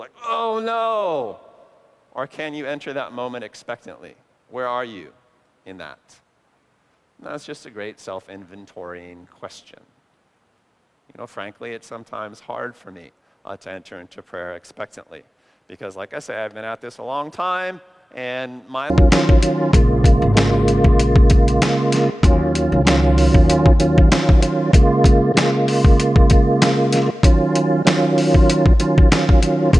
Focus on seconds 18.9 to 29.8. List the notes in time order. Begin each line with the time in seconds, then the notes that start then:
Already playing: D#2 D#3 F#3 C#4 F4
18.98 kick
19.10 D#3 F#3 C#4 F4, snare, closed hi-hat
19.29 kick
19.41 D#3 F#3 C#4 F4, closed hi-hat
19.73 A#1 C#3 G#3 A#3 F4, kick, closed hi-hat
20.04 kick, closed hi-hat
20.22 G#1
20.34 C#3 G#3 A#3 F4, snare, closed hi-hat
20.38 snare
20.68 closed hi-hat
20.84 A#1, kick
20.99 closed hi-hat
21.16 kick
21.30 kick, closed hi-hat
21.48 closed hi-hat
21.62 snare, closed hi-hat
21.92 snare, closed hi-hat
22.23 D#2 D#3 F#3 C#4 F4, kick, closed hi-hat
22.55 closed hi-hat
22.72 C#2
22.85 D#3 F#3 C#4 F4, snare, closed hi-hat
23.18 open hi-hat
23.34 D#2, kick
23.50 closed hi-hat
23.66 kick
23.80 D#3 F#3 C#4 F4, closed hi-hat
23.98 kick
24.11 D#3 F#3 C#4 F4, snare, closed hi-hat
24.29 kick
24.41 D#3 F#3 C#4 F4, closed hi-hat
24.73 C#3 G#3 A#3 F4, kick, closed hi-hat
25.04 kick, closed hi-hat
25.34 C#3 G#3 A#3 F4, snare, closed hi-hat
25.38 snare
25.68 open hi-hat
25.85 kick
26.00 closed hi-hat
26.16 kick
26.30 kick, closed hi-hat
26.62 snare, closed hi-hat
26.93 snare, closed hi-hat
27.23 D#3 F#3 C#4 F4, kick, closed hi-hat
27.55 closed hi-hat
27.85 D#3 F#3 C#4 F4, snare, closed hi-hat
28.18 open hi-hat
28.34 kick
28.50 closed hi-hat
28.66 kick
28.79 D#3 F#3 C#4 F4, closed hi-hat
28.98 kick
29.11 D#3 F#3 C#4 F4, snare, closed hi-hat
29.29 kick
29.41 D#3 F#3 C#4 F4, closed hi-hat
29.73 A#1 C#3 G#3 A#3 F4, kick, closed hi-hat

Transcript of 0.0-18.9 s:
like, oh no? Or can you enter that moment expectantly? Where are you in that? And that's just a great self inventorying question. You know, frankly, it's sometimes hard for me uh, to enter into prayer expectantly. Because, like I say, I've been at this a long time, and my